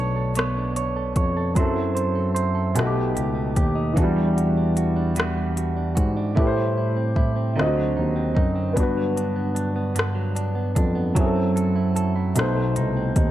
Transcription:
0.00 1.13 B1 medium
0.00 1.50 B2 medium
0.00 1.52 A3 medium
0.00 0.36 B3 medium
0.00 0.56 D4 soft
0.00 1.54 D4 medium
0.00 0.16 A4 soft
0.00 0.36 C#5 medium
0.00 1.55 C#5 medium
0.16 0.96 A4 soft
0.35 1.65 B3 medium
0.35 0.75 C#5 medium
0.35 cross-stick medium
0.35 closed hi-hat medium
0.57 1.65 D4 soft
0.76 1.16 C#5 medium
0.76 closed hi-hat soft
0.96 1.36 A4 medium
1.16 1.53 F2 medium
1.16 1.57 C#5 medium
1.16 kick medium
1.16 closed hi-hat soft
1.37 2.15 A4 medium
1.55 2.73 F#2 medium
1.55 2.76 F#3 medium
1.55 3.18 F#3 medium
1.55 2.77 C4 medium
1.55 2.78 E4 medium
1.55 1.94 C5 medium
1.55 kick loud
1.55 closed hi-hat medium
1.60 2.78 A4 medium
1.76 2.84 E4 soft
1.95 2.33 C5 medium
1.95 closed hi-hat soft
2.15 2.54 A4 soft
2.35 2.84 C5 medium
2.35 closed hi-hat medium
2.55 2.75 A4 medium
2.75 3.14 B1 medium
2.75 4.04 B2 medium
2.75 3.96 B2 medium
2.75 3.97 A3 medium
2.75 3.98 D#4 medium
2.75 3.15 G4 medium
2.75 closed hi-hat medium
2.79 2.85 F#4 medium
2.79 cross-stick medium
2.86 4.02 G4 medium
2.95 4.04 A3 medium
3.15 3.54 C#2 medium
3.15 3.56 G4 medium
3.15 closed hi-hat medium
3.35 3.74 D#4 soft
3.56 3.93 D#2 medium
3.56 3.96 G4 medium
3.56 kick medium
3.56 closed hi-hat soft
3.75 4.04 D#4 medium
3.94 6.31 E3 medium
3.94 5.17 E3 medium
3.94 6.33 D4 medium
3.94 4.35 F#4 medium
3.94 kick medium
3.94 closed hi-hat medium
3.98 5.97 E2 medium
3.98 6.34 F#4 medium
4.03 6.36 G3 medium
4.16 5.37 G3 medium
4.36 4.76 F#4 medium
4.36 closed hi-hat soft
4.57 4.95 D4 medium
4.77 5.16 F#4 medium
4.77 closed hi-hat soft
4.96 5.75 D4 medium
5.16 6.45 E3 medium
5.16 5.55 F#4 medium
5.16 cross-stick medium
5.16 closed hi-hat medium
5.37 6.45 G3 medium
5.57 5.94 F#4 medium
5.57 closed hi-hat soft
5.77 6.15 D4 soft
5.95 6.33 G#2 medium
5.95 6.36 F#4 medium
5.95 kick medium
5.95 closed hi-hat soft
6.17 6.45 D4 medium
6.35 7.64 A2 medium
6.35 7.57 A2 medium
6.35 7.56 A3 medium
6.35 6.76 E4 medium
6.35 7.57 E4 medium
6.35 7.58 G4 medium
6.35 kick loud
6.40 6.45 B4 medium
6.47 7.62 C5 medium
6.56 7.64 G3 medium
6.77 7.15 E4 medium
6.97 7.35 C4 medium
7.16 7.56 E4 medium
7.16 kick medium
7.36 7.64 C4 soft
7.56 7.94 D2 medium
7.56 11.06 D3 medium
7.56 8.76 D3 medium
7.56 8.77 C4 medium
7.56 7.96 D#4 medium
7.56 7.64 F4 soft
7.56 cross-stick medium
7.61 8.79 D#5 medium
7.66 8.78 F#4 medium
7.77 8.97 F#3 soft
7.97 8.34 D#2 medium
7.97 8.34 D#4 soft
8.16 8.54 C4 soft
8.35 8.73 F#2 medium
8.35 8.76 D#4 medium
8.35 kick medium
8.55 8.84 C4 medium
8.73 9.94 G2 medium
8.73 11.11 B3 medium
8.73 9.15 D4 medium
8.73 11.13 D4 medium
8.73 kick medium
8.73 closed hi-hat medium
8.78 10.73 G2 medium
8.78 11.14 F#4 medium
8.83 11.16 B4 medium
8.97 10.15 F#3 soft
9.17 9.54 D4 medium
9.17 closed hi-hat soft
9.36 9.75 B3 soft
9.55 9.95 D4 medium
9.55 closed hi-hat soft
9.76 10.54 B3 soft
9.95 11.24 G2 medium
9.95 10.34 D4 medium
9.95 closed hi-hat medium
9.99 cross-stick medium
10.15 11.15 F#3 soft
10.36 10.74 D4 medium
10.36 closed hi-hat soft
10.55 10.94 B3 soft
10.75 11.13 F2 medium
10.75 11.24 D4 medium
10.75 kick medium
10.75 closed hi-hat soft
10.95 11.24 B3 medium
11.15 12.33 F#2 medium
11.15 12.36 F#3 medium
11.15 12.56 F#3 medium
11.15 12.37 C4 medium
11.15 12.37 E4 medium
11.15 11.56 A4 medium
11.15 kick loud
11.15 closed hi-hat medium
11.20 11.25 G#4 medium
11.26 12.41 A4 medium
11.35 12.44 C4 soft
11.56 11.95 A4 medium
11.56 closed hi-hat soft
11.76 12.14 E4 soft
11.96 12.44 A4 medium
11.96 closed hi-hat medium
12.16 12.36 E4 medium
12.35 12.74 B1 medium
12.35 13.31 B2 medium
12.35 13.31 A3 medium
12.35 12.75 D#4 medium
12.35 13.31 D#4 medium
12.35 cross-stick medium
12.35 closed hi-hat medium
12.40 13.31 C5 medium
12.56 13.31 A3 soft
12.76 13.14 C2 medium
12.76 13.15 D#4 medium
12.76 closed hi-hat medium
12.97 13.31 C4 medium
13.16 13.31 D#2 medium
13.16 13.31 D#4 medium
13.16 kick medium
13.16 closed hi-hat soft

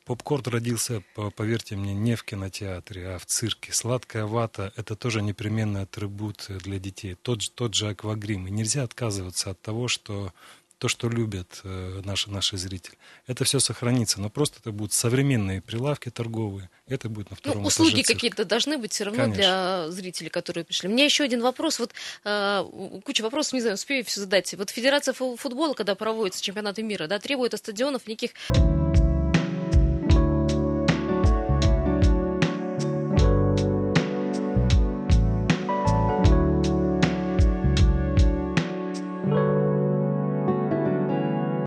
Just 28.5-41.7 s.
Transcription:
28.50 29.67 E4 medium
28.50 30.07 E4 medium
28.50 29.65 C#5 medium
28.54 28.92 D2 loud
28.54 30.07 C#3 medium
28.54 30.05 E3 medium
28.54 30.07 F#3 medium
28.54 30.05 F#3 soft
28.54 30.05 C#4 medium
28.54 kick medium
28.54 closed hi-hat medium
28.94 29.30 C#2 loud
28.94 kick medium
28.94 shaker soft
29.34 finger snap medium
29.34 snare loud
29.34 closed hi-hat medium
29.72 29.94 C#2 medium
29.72 kick medium
29.72 shaker medium
30.03 32.73 A3 medium
30.03 32.71 D4 medium
30.09 31.44 D2 loud
30.09 33.14 D4 medium
30.09 32.75 E4 medium
30.09 33.14 F#4 medium
30.09 33.14 C#5 medium
30.09 kick loud
30.09 closed hi-hat medium
30.13 32.76 F#4 medium
30.13 32.78 C#5 medium
30.49 closed hi-hat soft
30.49 shaker soft
30.88 finger snap medium
30.88 snare loud
30.88 closed hi-hat medium
31.08 31.24 F#3 medium
31.08 31.23 D4 medium
31.23 31.61 A3 medium
31.23 31.61 F#4 medium
31.23 kick medium
31.23 shaker soft
31.49 32.37 C#2 medium
31.62 31.85 E4 medium
31.62 kick medium
31.62 closed hi-hat medium
31.86 32.98 F#3 medium
31.86 32.97 D4 medium
32.02 kick loud
32.02 closed hi-hat soft
32.02 shaker soft
32.42 finger snap medium
32.42 snare loud
32.42 closed hi-hat medium
32.77 33.16 D3 medium
32.77 33.17 A3 medium
32.77 33.18 E4 medium
32.77 shaker medium
32.82 33.15 F#4 soft
32.82 33.20 C#5 medium
33.11 36.17 G3 medium
33.11 36.19 D4 medium
33.16 33.90 G1 loud
33.16 36.22 D3 medium
33.16 36.22 A3 medium
33.16 36.21 B3 medium
33.16 36.20 F#4 medium
33.16 41.66 F#4 medium
33.16 35.45 A4 medium
33.16 kick loud
33.16 closed hi-hat medium
33.21 35.46 B4 medium
33.21 35.47 C#5 medium
33.58 closed hi-hat soft
33.58 shaker soft
33.95 finger snap medium
33.95 snare loud
33.95 closed hi-hat medium
34.34 shaker soft
34.56 34.70 B1 medium
34.70 kick medium
34.70 closed hi-hat medium
35.10 35.45 A1 medium
35.10 kick medium
35.10 closed hi-hat soft
35.10 shaker soft
35.50 finger snap medium
35.50 snare loud
35.50 closed hi-hat medium
35.69 35.85 D5 medium
35.69 35.84 B5 medium
35.85 36.07 A1 medium
35.85 36.08 C#5 medium
35.85 36.07 A5 medium
35.85 shaker medium
36.09 36.46 A4 medium
36.09 36.45 F#5 medium
36.18 39.25 F#3 medium
36.18 39.27 D4 medium
36.24 37.59 D2 medium
36.24 39.29 D4 medium
36.24 39.28 E4 medium
36.24 39.29 C#5 medium
36.24 kick loud
36.24 closed hi-hat medium
36.28 39.28 F#4 medium
36.28 39.32 C#5 medium
36.64 closed hi-hat soft
36.64 shaker soft
37.03 finger snap medium
37.03 snare loud
37.03 closed hi-hat medium
37.39 kick loud
37.39 shaker soft
37.64 38.52 C#2 medium
37.77 kick loud
37.77 closed hi-hat medium
38.17 kick loud
38.17 closed hi-hat medium
38.17 shaker soft
38.57 finger snap medium
38.57 snare loud
38.57 closed hi-hat medium
38.95 shaker medium
39.24 41.66 D3 medium
39.24 41.66 G3 medium
39.29 41.66 F#4 medium
39.29 41.66 A4 medium
39.34 41.66 A3 medium
39.34 41.66 B3 medium
39.34 41.66 C#4 medium
39.34 41.66 B4 medium
39.34 41.66 C#5 loud
40.48 40.70 A3 medium
40.48 40.69 F#4 medium
40.71 40.85 G3 medium
40.71 40.85 E4 medium
40.85 41.08 F#3 medium
40.85 41.07 D4 medium
41.09 41.66 E3 medium
41.09 41.66 C#4 medium

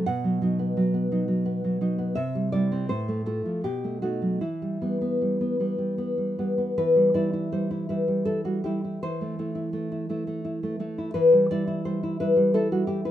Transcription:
0.06 2.14 B2 medium
0.06 1.78 F#5 medium
0.24 0.41 F#3 soft
0.42 0.76 F#3 soft
0.42 1.11 D#4 soft
0.59 0.93 B3 medium
0.77 1.10 F#3 medium
0.94 1.44 B3 soft
1.12 1.27 F#3 soft
1.12 1.80 D#4 soft
1.28 1.63 F#3 soft
1.46 1.97 B3 medium
1.64 1.80 F#3 soft
1.81 2.14 F#3 soft
1.81 2.14 D#4 medium
1.98 2.17 B3 soft
2.15 2.87 C3 medium
2.15 2.51 E5 medium
2.35 2.52 G3 soft
2.52 2.86 G3 soft
2.52 2.86 E4 soft
2.52 2.88 D5 medium
2.72 2.90 C4 medium
2.89 3.45 A2 medium
2.89 3.25 C5 medium
3.08 3.25 A3 soft
3.26 3.60 A3 soft
3.26 3.61 F4 soft
3.26 3.63 A4 medium
3.46 3.65 F3 soft
3.64 4.40 B2 medium
3.64 4.01 G4 medium
3.84 4.01 A3 soft
4.02 4.38 A3 soft
4.02 4.39 D#4 soft
4.02 4.40 F#4 medium
4.22 4.41 F#3 soft
4.41 6.73 E3 medium
4.41 6.35 E4 medium
4.62 4.80 G3 soft
4.82 5.20 G3 soft
4.82 5.00 B3 soft
5.01 5.40 B3 soft
5.22 5.59 G3 soft
5.41 5.59 B3 soft
5.60 5.77 G3 soft
5.60 5.97 B3 soft
5.78 6.17 G3 soft
5.98 6.38 B3 soft
6.18 6.37 G3 soft
6.39 6.74 G3 soft
6.39 6.57 B3 soft
6.58 6.77 B3 soft
6.78 8.98 E3 medium
6.78 7.14 B4 medium
6.96 7.13 G3 soft
7.14 7.51 G3 soft
7.14 7.32 E4 soft
7.14 7.51 D5 medium
7.33 7.70 E4 soft
7.52 7.89 G3 soft
7.52 7.88 C5 medium
7.71 7.89 E4 soft
7.89 8.07 G3 soft
7.89 8.25 E4 soft
7.89 8.24 B4 medium
8.08 8.43 G3 soft
8.25 8.64 E4 soft
8.25 8.44 A4 medium
8.45 8.64 G3 soft
8.45 8.63 F#4 medium
8.64 8.99 G3 soft
8.64 8.83 E4 soft
8.64 9.01 G4 medium
8.84 9.02 E4 soft
9.03 11.11 E3 medium
9.03 10.76 C5 medium
9.21 9.38 A3 soft
9.39 9.72 A3 soft
9.39 9.54 E4 soft
9.55 9.91 E4 soft
9.73 10.08 A3 soft
9.92 10.09 E4 soft
10.10 10.26 A3 soft
10.10 10.44 E4 soft
10.27 10.62 A3 soft
10.45 10.79 E4 soft
10.63 10.79 A3 soft
10.80 11.11 A3 soft
10.80 10.97 E4 soft
10.98 11.14 E4 soft
11.14 13.10 E3 medium
11.14 11.48 B4 medium
11.32 11.50 G3 soft
11.51 11.84 G3 soft
11.51 11.66 E4 medium
11.51 11.84 D5 medium
11.67 12.02 E4 medium
11.85 12.20 G3 soft
11.85 12.19 C5 medium
12.03 12.19 E4 medium
12.20 12.35 G3 soft
12.20 12.53 E4 soft
12.20 12.53 B4 medium
12.36 12.70 G3 medium
12.54 12.87 E4 medium
12.54 12.71 A4 medium
12.72 12.87 G3 soft
12.72 12.87 F#4 medium
12.87 13.10 G3 soft
12.87 13.04 E4 medium
12.87 13.04 G4 medium
13.05 13.10 E4 soft
13.05 13.10 B4 medium

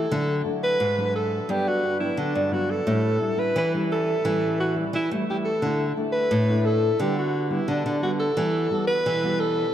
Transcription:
0.00 0.36 A4 medium
0.11 0.77 D3 medium
0.11 0.40 F#3 soft
0.11 0.40 A3 medium
0.11 0.41 D4 medium
0.45 0.78 F#3 medium
0.45 0.78 A3 medium
0.45 0.78 D4 medium
0.63 1.11 B4 loud
0.80 1.39 G#2 medium
0.98 1.44 F#3 medium
0.98 1.44 D4 medium
1.15 1.52 A4 medium
1.48 2.14 G2 medium
1.48 1.81 F#3 medium
1.48 1.81 B3 medium
1.48 1.82 D4 medium
1.48 1.70 G4 loud
1.68 2.00 F#4 medium
1.99 2.46 F#3 medium
1.99 2.46 B3 medium
1.99 2.46 D4 medium
1.99 2.21 E4 medium
2.18 2.83 D3 medium
2.18 2.54 D4 medium
2.35 2.79 G2 medium
2.51 2.84 F#3 medium
2.51 2.84 B3 soft
2.51 2.84 D4 medium
2.51 2.72 F#4 medium
2.70 3.41 A4 loud
2.86 3.52 A2 medium
2.86 3.07 G3 medium
2.86 3.07 C#4 medium
2.86 3.08 E4 medium
3.20 3.33 G3 medium
3.20 3.33 C#4 medium
3.20 3.33 E4 medium
3.37 3.67 G3 medium
3.37 3.67 C#4 medium
3.37 3.67 E4 medium
3.37 3.56 B4 medium
3.56 4.21 E3 medium
3.56 3.73 B4 medium
3.74 4.20 G3 medium
3.74 4.20 C#4 medium
3.74 4.20 E4 medium
3.92 4.56 A4 loud
4.25 4.91 A2 medium
4.25 4.83 E3 medium
4.25 4.71 G3 medium
4.25 4.71 C#4 medium
4.25 4.72 E4 medium
4.60 4.75 F#4 medium
4.76 5.05 G3 medium
4.76 5.05 C#4 medium
4.76 5.05 E4 medium
4.95 5.60 E3 medium
4.95 5.10 E4 medium
5.11 5.23 G3 medium
5.11 5.55 A3 medium
5.11 5.24 C#4 medium
5.11 5.24 E4 medium
5.29 5.51 G3 medium
5.29 5.51 C#4 medium
5.29 5.51 E4 medium
5.29 5.38 G4 medium
5.45 5.84 A4 medium
5.63 6.28 D3 soft
5.63 5.83 A3 soft
5.63 5.83 D4 soft
5.63 5.84 E4 medium
5.97 6.43 A3 medium
5.97 6.43 D4 medium
5.97 6.43 E4 medium
6.12 6.67 B4 loud
6.33 6.97 A2 medium
6.49 6.95 A3 medium
6.49 6.95 D4 medium
6.49 6.95 E4 medium
6.65 7.03 A4 loud
7.00 7.66 D3 medium
7.00 7.46 G3 medium
7.00 7.46 B3 medium
7.00 7.47 F#4 medium
7.00 7.18 G4 medium
7.18 7.53 F#4 medium
7.50 7.97 G3 medium
7.50 7.97 B3 medium
7.50 7.69 E4 medium
7.50 7.97 F#4 medium
7.68 8.34 D3 medium
7.68 8.02 D4 medium
7.86 8.30 D3 medium
8.02 8.25 G3 medium
8.02 8.25 B3 medium
8.02 8.25 F#4 medium
8.02 8.11 F#4 medium
8.20 8.85 A4 medium
8.37 9.03 E3 soft
8.37 8.66 G3 soft
8.37 8.67 B3 medium
8.37 8.67 F#4 medium
8.70 9.03 G3 soft
8.70 9.04 B3 medium
8.70 9.04 F#4 medium
8.87 9.42 B4 loud
9.06 9.71 B2 medium
9.06 9.65 E3 medium
9.23 9.70 G3 medium
9.23 9.70 B3 medium
9.23 9.70 F#4 medium
9.40 9.73 A4 loud

